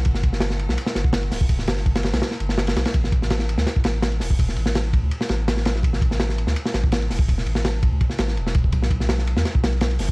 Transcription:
<<
  \new Staff \with { instrumentName = "Synth texture" } { \time 4/4 \key g \major \tempo 4 = 166 <fis' fis''>1~ | <fis' fis''>1 | r1 | r1 |
r1 | r1 | r1 | }
  \new Staff \with { instrumentName = "Sub bass" } { \clef bass \time 4/4 \key g \major g,,8 g,,4~ g,,16 b,,16 r8 g,,4 d,,8~ | d,,8 g,,4~ g,,16 b,,16 r8 g,,4 b,,16 r16 | a,,8 a,,4~ a,,16 d,16 r8 a,,4 e,,8~ | e,,8 a,,4~ a,,16 d,16 r8 a,,4. |
a,,8 a,,4~ a,,16 d,16 r8 a,,4 e,,8~ | e,,8 a,,4~ a,,16 d,16 r8 a,,8 e,,4 | b,,8 b,,4~ b,,16 e,16 r8 b,,4 fis,,8 | }
  \new DrumStaff \with { instrumentName = "Drums" } \drummode { \time 4/4 <bd cymr>16 sn16 <bd cymr>16 sn16 <cymr sn>16 sn16 cymr16 sn16 cymr16 sn16 <cymr sn>16 bd16 <cymr sn>16 cymr16 <hho sn>16 bd16 | <bd cymr>16 sn16 <cymr sn>16 sn16 <bd cymr>16 <cymr sn>16 <cymr sn>16 <cymr sn>16 <cymr sn>16 sn16 cymr16 sn16 <cymr sn>16 <cymr sn>16 <cymr sn>16 <cymr sn>16 | <bd cymr>16 sn16 <bd cymr>16 sn16 <cymr sn>16 sn16 cymr16 sn16 <cymr sn>16 bd16 <cymr sn>16 cymr16 <cymr sn>16 cymr16 <hho sn>16 bd16 | <bd cymr>16 sn16 cymr16 sn16 <cymr sn>8 <bd cymr>8 cymr16 sn16 <cymr sn>8 <cymr sn>16 sn16 <cymr sn>16 sn16 |
<bd cymr>16 sn16 <bd cymr>16 sn16 <cymr sn>16 sn16 cymr16 sn16 cymr16 sn16 <cymr sn>16 bd16 <cymr sn>16 cymr16 <hho sn>16 bd16 | <bd cymr>16 sn16 cymr16 sn16 <cymr sn>8 <bd cymr>8 <bd cymr>16 sn16 <cymr sn>16 sn16 cymr16 sn16 <bd cymr>16 bd16 | <bd cymr>16 sn16 <bd cymr>16 sn16 <cymr sn>16 sn16 cymr16 sn16 <cymr sn>16 bd16 <cymr sn>16 cymr16 <cymr sn>16 cymr16 <hho sn>16 bd16 | }
>>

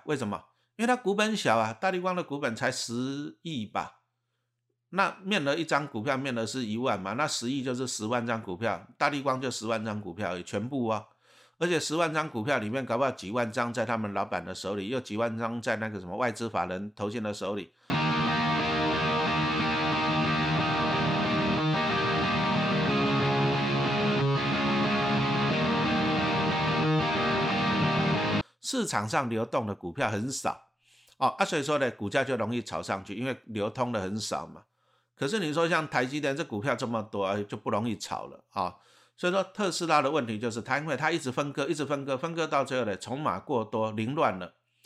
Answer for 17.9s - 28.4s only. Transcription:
\new Staff \with { instrumentName = "Distorted electric guitar" } { \time 4/4 \key ees \dorian \tempo 4 = 91 <ees bes ees' g'>8 <ees bes ees' g'>8 <ees bes ees' g'>8 <ees bes ees' g'>8 <ees bes ees' g'>8 <ees bes ees' g'>8 <ees bes ees' g'>8 <ees bes ees' g'>8 | \key ees \mixolydian <ees g bes ees' g'>8 <g bes ees' g'>8 <ees g bes ees' g'>16 <bes ees' g'>8 <bes ees' g'>16 <g bes ees' g'>8 <g bes ees' g'>8 <ees g bes ees' g'>16 <bes ees' g'>16 <des aes des' f' aes'>16 <des' f' aes'>16 | <des aes des' f' aes'>8 <aes des' f' aes'>8 <des aes des' f' aes'>16 <des' f' aes'>8 <des' f' aes'>16 <aes des' f' aes'>8 <aes des' f' aes'>8 <des aes des' f' aes'>16 <des' f' aes'>16 <ees g bes ees' g'>16 <bes ees' g'>16 | <ees g bes ees' g'>8 <g bes ees' g'>8 <ees g bes ees' g'>16 <bes ees' g'>8 <bes ees' g'>16 <g bes ees' g'>8 <g bes ees' g'>8 <ees g bes ees' g'>16 <bes ees' g'>16 <aes, ees aes c' ees' aes'>16 <aes c' ees' aes'>16 | }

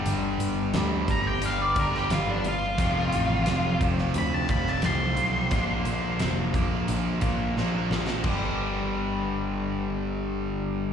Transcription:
<<
  \new Staff \with { instrumentName = "Lead electric guitar" } { \time 4/4 \key f \lydian \tempo 4 = 88 a''8 r4 bes''16 g''16 f''16 d''16 bes'16 g'16 f'16 d'16 f'8~ | f'4. r8 b''16 a''16 b''16 a''16 c'''4~ | c'''2 r2 | r1 | }
  \new Staff \with { instrumentName = "Overdriven electric guitar" } { \time 4/4 \key f \lydian <g, d g b d' g'>2 <g, d g b d' g'>8 <g, d g b d' g'>4 r8 | <f, c f a c' f'>2~ <f, c f a c' f'>8 <f, c f a c' f'>8 <f, c f a c' f'>4 | <bes, d bes d' f'>2~ <bes, d bes d' f'>8 <bes, d bes d' f'>8 <bes, d bes d' f'>4 | <g, d g b d' g'>1 | }
  \new Staff \with { instrumentName = "Overdriven electric guitar" } { \clef bass \time 4/4 \key f \lydian <g, d g>4 <g, d g>4. <g, d g>4 r8 | <f, c f>4. <f, c f>4. <f, c f>4 | <bes, f bes>4. <bes, f bes>4. <bes, f bes>4 | <g, d g>1 | }
  \new Staff \with { instrumentName = "Picked electric bass" } { \clef bass \time 4/4 \key f \lydian g,,8 g,,8 d,8 g,,8 g,,8 g,,8 g,,8 g,,8 | f,,8 a,,8 f,,8 f,,8 d,8 f,,8 c,8 b,,8 | bes,,8 bes,,8 f,,8 bes,,8 bes,,8 bes,,8 bes,,8 bes,,8 | g,,1 | }
  \new DrumStaff \with { instrumentName = "Drums" } \drummode { \time 4/4 hh8 hh8 <hh sn>8 <hh bd>8 hh8 <hh bd>16 sn16 <hh sn>8 hh8 | <hh bd>8 hh8 <hh sn>8 <hh bd>16 sn16 hh8 <hh bd>16 sn16 <hh sn>8 hh8 | <hh bd>8 hh8 <hh sn>8 <hh bd>8 hh8 <hh bd>8 sn8 sn16 sn16 | <cymc bd>4 r4 r4 r4 | }
>>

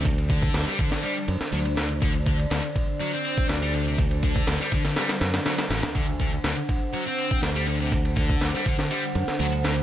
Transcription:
<<
  \new Staff \with { instrumentName = "Ambient pad" } { \time 4/4 \key c \mixolydian \tempo 4 = 122 << { d''1~ | d''1~ | d''1 | fis''1~ |
fis''1 | } \\ { <d d' c''>1~ | <d d' c''>1~ | <d d' c''>1~ | <d d' c''>1~ |
<d d' c''>1 | } >> }
  \new Staff \with { instrumentName = "Distorted electric guitar" } { \clef bass \time 4/4 \key c \mixolydian r8 d8. g16 d16 d16 g16 r8. fis16 r16 d16 r16 | d16 r16 d16 r16 d16 r8. fis16 c'8. d'16 g16 d16 c16 | r8 d8. g16 d16 d16 g16 r8. fis16 r16 d16 r16 | d16 r16 d16 r16 d16 r8. fis16 c'8. d'16 g16 d16 c16 |
r8 d8. g16 d16 d16 g16 r8. fis16 r16 d16 r16 | }
  \new Staff \with { instrumentName = "Fingered electric bass" } { \clef bass \time 4/4 \key c \mixolydian d,8. r16 d,16 r4 r16 fis,16 r16 d,4~ | d,8. r16 d,16 r4. r16 d,4~ | d,8. r16 d,16 r4 r16 fis,16 r8. a,,16 d,16~ | d,8. r16 d,16 r4. r16 d,4~ |
d,8. r16 d,16 r4 r16 fis,16 r16 d,4 | }
  \new DrumStaff \with { instrumentName = "Drums" } \drummode { \time 4/4 <hho bd>16 cymr16 <bd cymr>16 bd16 <cymr sn>16 sn16 <bd cymr>16 sn16 cymr8 cymr16 sn16 cymr16 cymr16 <cymr sn>8 | <bd cymr>8 <bd cymr>16 cymr16 <cymr sn>8 <bd cymr>8 cymr8 cymr16 bd16 <cymr sn>16 cymr16 cymr8 | <hho bd>16 cymr16 <bd cymr>16 bd16 <cymr sn>16 sn16 <bd cymr>16 sn16 <cymr sn>16 <cymr sn>16 <cymr sn>16 <cymr sn>16 <cymr sn>16 <cymr sn>16 <cymr sn>16 <cymr sn>16 | <bd cymr>8 <bd cymr>16 cymr16 <cymr sn>8 <bd cymr>8 cymr8 cymr16 bd16 <cymr sn>16 cymr16 cymr8 |
<hho bd>16 cymr16 <bd cymr>16 bd16 <cymr sn>16 sn16 <bd cymr>16 sn16 cymr8 cymr16 sn16 cymr16 cymr16 <cymr sn>8 | }
>>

